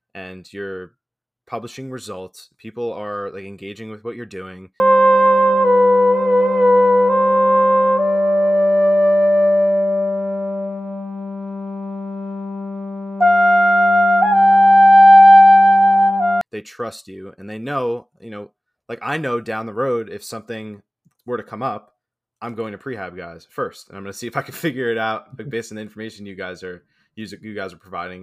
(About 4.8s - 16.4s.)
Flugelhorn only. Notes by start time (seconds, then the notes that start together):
Already playing: C5
5.64 B4
7.09 C5
7.98 D5
13.20 F5
14.23 G#5
14.32 G5
16.10 G5
16.20 F5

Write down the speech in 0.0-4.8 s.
and you're publishing results. People are like engaging with what you're doing.